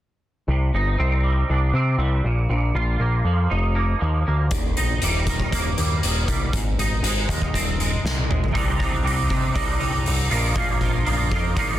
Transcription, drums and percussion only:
4.51 kick, closed hi-hat
4.77 closed hi-hat
5.02 closed hi-hat
5.27 kick, closed hi-hat
5.40 kick
5.52 kick, closed hi-hat
5.78 closed hi-hat
6.03 closed hi-hat
6.28 kick, closed hi-hat
6.53 kick, closed hi-hat
6.79 closed hi-hat
7.04 closed hi-hat
7.29 kick, closed hi-hat
7.42 kick
7.54 kick, closed hi-hat
7.80 closed hi-hat
8.06 snare
8.18 high tom
8.31 mid tom
8.44 floor tom
8.55 kick, open hi-hat
8.80 kick, open hi-hat
9.07 open hi-hat
9.30 kick, open hi-hat
9.56 kick, open hi-hat
9.81 open hi-hat
10.06 open hi-hat
10.31 open hi-hat
10.56 kick, open hi-hat
10.81 kick, open hi-hat
11.06 open hi-hat
11.32 kick, open hi-hat
11.57 kick, open hi-hat

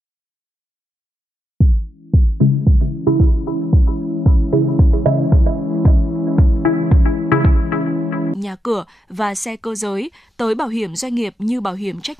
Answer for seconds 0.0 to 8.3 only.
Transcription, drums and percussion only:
1.60 kick
2.14 kick
2.67 kick
3.20 kick
3.73 kick
4.26 kick
4.79 kick
5.32 kick
5.85 kick
6.38 kick
6.91 kick
7.45 kick

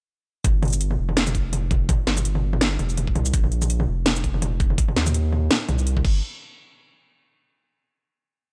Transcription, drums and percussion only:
0.44 kick, closed hi-hat, mid tom
0.63 closed hi-hat, mid tom
0.65 closed hi-hat
0.68 closed hi-hat
0.70 closed hi-hat, shaker
0.81 closed hi-hat
0.91 mid tom
1.09 mid tom
1.17 snare, closed hi-hat
1.27 mid tom, shaker
1.35 kick, closed hi-hat
1.53 closed hi-hat, mid tom
1.71 kick, closed hi-hat, mid tom
1.89 kick, closed hi-hat, mid tom
2.07 snare, closed hi-hat
2.17 mid tom, shaker
2.25 closed hi-hat
2.35 mid tom
2.53 mid tom
2.61 snare, closed hi-hat
2.79 closed hi-hat, mid tom
2.89 shaker
2.97 closed hi-hat, mid tom
3.07 kick
3.16 closed hi-hat, mid tom
3.26 shaker
3.34 kick, closed hi-hat
3.44 mid tom
3.52 closed hi-hat
3.62 mid tom, shaker
3.70 closed hi-hat
3.80 mid tom
4.06 snare, closed hi-hat, mid tom
4.16 shaker
4.24 kick, closed hi-hat
4.34 mid tom
4.42 closed hi-hat, mid tom
4.60 kick, closed hi-hat
4.70 mid tom
4.78 kick, closed hi-hat
4.88 mid tom
4.96 snare, closed hi-hat
5.06 mid tom, shaker
5.14 closed hi-hat
5.32 mid tom
5.51 snare, closed hi-hat, mid tom
5.69 closed hi-hat, mid tom
5.79 shaker
5.87 closed hi-hat
5.97 kick, mid tom
6.05 kick, crash

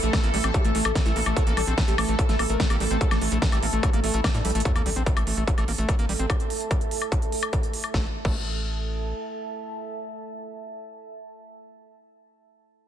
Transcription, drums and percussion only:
0.03 closed hi-hat
0.13 kick, snare, closed hi-hat, high woodblock
0.23 closed hi-hat
0.34 open hi-hat
0.44 closed hi-hat, high woodblock
0.54 kick, closed hi-hat
0.65 closed hi-hat
0.75 open hi-hat
0.85 closed hi-hat, high woodblock
0.95 kick, snare, closed hi-hat
1.06 closed hi-hat
1.16 open hi-hat
1.26 closed hi-hat, high woodblock
1.37 kick, closed hi-hat
1.47 closed hi-hat
1.57 open hi-hat, high woodblock
1.67 closed hi-hat
1.78 kick, snare, closed hi-hat
1.88 closed hi-hat
1.98 open hi-hat, high woodblock
2.09 closed hi-hat
2.19 kick, closed hi-hat
2.29 snare, closed hi-hat
2.39 open hi-hat, high woodblock
2.50 closed hi-hat
2.60 kick, snare, closed hi-hat
2.70 closed hi-hat, high woodblock
2.80 open hi-hat
2.91 closed hi-hat
3.01 kick, closed hi-hat
3.11 snare, closed hi-hat, high woodblock
3.21 open hi-hat
3.32 closed hi-hat
3.42 kick, snare, closed hi-hat
3.52 closed hi-hat, high woodblock
3.63 open hi-hat
3.73 closed hi-hat
3.83 kick, closed hi-hat, high woodblock
3.93 closed hi-hat
4.04 open hi-hat
4.14 closed hi-hat
4.24 kick, snare, closed hi-hat, high woodblock
4.34 closed hi-hat
4.45 closed hi-hat, open hi-hat
4.50 closed hi-hat
4.55 closed hi-hat
4.60 closed hi-hat
4.65 kick
4.76 closed hi-hat, high woodblock
4.86 open hi-hat
4.96 closed hi-hat
5.06 kick, closed hi-hat
5.17 closed hi-hat, high woodblock
5.27 open hi-hat
5.37 closed hi-hat
5.47 kick, closed hi-hat
5.58 closed hi-hat, high woodblock
5.68 open hi-hat
5.78 closed hi-hat
5.89 kick, closed hi-hat, high woodblock
5.99 closed hi-hat
6.09 open hi-hat
6.19 closed hi-hat
6.30 kick, closed hi-hat, high woodblock
6.40 closed hi-hat
6.50 open hi-hat
6.61 closed hi-hat
6.71 kick, closed hi-hat, high woodblock
6.81 closed hi-hat
6.91 open hi-hat
7.02 closed hi-hat, high woodblock
7.12 kick, closed hi-hat
7.22 closed hi-hat
7.32 open hi-hat
7.43 closed hi-hat, high woodblock
7.53 kick, closed hi-hat
7.63 closed hi-hat
7.74 open hi-hat
7.84 closed hi-hat, high woodblock
7.94 kick, snare
8.25 kick, crash

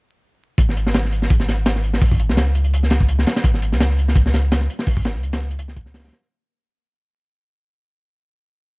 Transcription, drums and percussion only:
0.58 kick, closed hi-hat
0.69 snare
0.77 closed hi-hat
0.87 snare
0.94 snare, closed hi-hat
1.05 snare
1.12 closed hi-hat
1.22 snare
1.30 kick, closed hi-hat
1.40 snare
1.48 snare, closed hi-hat
1.66 snare, closed hi-hat
1.75 snare
1.84 closed hi-hat
1.93 snare
2.02 kick, open hi-hat
2.12 kick
2.20 closed hi-hat
2.29 snare
2.37 snare, closed hi-hat
2.47 snare
2.55 closed hi-hat
2.64 closed hi-hat
2.74 closed hi-hat
2.83 snare
2.90 snare, closed hi-hat
3.00 kick
3.08 closed hi-hat
3.19 snare
3.27 snare, closed hi-hat
3.36 snare, closed hi-hat
3.44 kick, closed hi-hat
3.54 snare
3.62 closed hi-hat
3.72 snare
3.80 snare, closed hi-hat
3.90 snare
3.98 closed hi-hat
4.08 snare
4.16 kick, closed hi-hat
4.26 snare
4.34 snare, closed hi-hat
4.52 snare, closed hi-hat
4.61 snare
4.70 closed hi-hat
4.79 snare
4.87 kick, open hi-hat
4.97 kick
5.05 snare, closed hi-hat
5.15 snare
5.23 closed hi-hat
5.33 snare, closed hi-hat
5.41 snare
5.51 closed hi-hat
5.59 closed hi-hat
5.68 snare
5.76 kick, closed hi-hat
5.86 snare
5.94 snare, closed hi-hat
6.00 snare, closed hi-hat
6.04 snare, closed hi-hat
6.08 snare, closed hi-hat
6.12 snare, closed hi-hat
6.21 snare

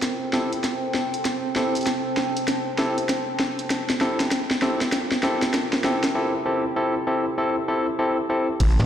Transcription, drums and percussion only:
0.02 snare, closed hi-hat
0.33 snare
0.53 closed hi-hat
0.64 snare, closed hi-hat
0.94 snare
1.14 closed hi-hat
1.25 snare, closed hi-hat
1.56 snare
1.75 closed hi-hat
1.77 closed hi-hat
1.81 closed hi-hat
1.83 closed hi-hat
1.85 snare, closed hi-hat
1.87 closed hi-hat
2.17 snare
2.37 closed hi-hat
2.48 snare, closed hi-hat
2.78 snare
2.98 closed hi-hat
3.09 snare, closed hi-hat
3.40 snare
3.59 closed hi-hat
3.70 snare, closed hi-hat
3.90 snare, closed hi-hat
4.01 snare
4.20 snare, closed hi-hat
4.31 snare, closed hi-hat
4.51 snare
4.62 snare
4.81 snare, closed hi-hat
4.92 snare, closed hi-hat
5.12 snare
5.23 snare
5.42 snare, closed hi-hat
5.54 snare, closed hi-hat
5.73 snare
5.84 snare
6.04 snare, closed hi-hat
8.60 kick, closed hi-hat, crash
8.80 snare, closed hi-hat

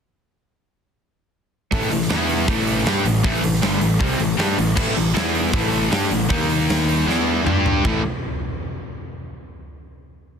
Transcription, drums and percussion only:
1.72 kick, open hi-hat
1.91 open hi-hat
2.01 snare
2.10 snare, open hi-hat
2.29 open hi-hat
2.48 kick, open hi-hat
2.67 open hi-hat
2.86 snare, open hi-hat
3.06 open hi-hat
3.24 kick, open hi-hat
3.44 open hi-hat
3.54 snare
3.62 snare, open hi-hat
3.81 open hi-hat
4.01 kick, open hi-hat
4.19 open hi-hat
4.39 snare, open hi-hat
4.59 open hi-hat
4.77 kick, crash
4.97 open hi-hat
5.16 snare, open hi-hat
5.35 open hi-hat
5.53 kick, open hi-hat
5.73 open hi-hat
5.92 snare, open hi-hat
6.11 open hi-hat
6.30 kick, open hi-hat
6.50 open hi-hat
6.61 snare
6.70 snare, open hi-hat
6.89 open hi-hat
7.09 snare
7.47 mid tom
7.66 floor tom
7.85 kick

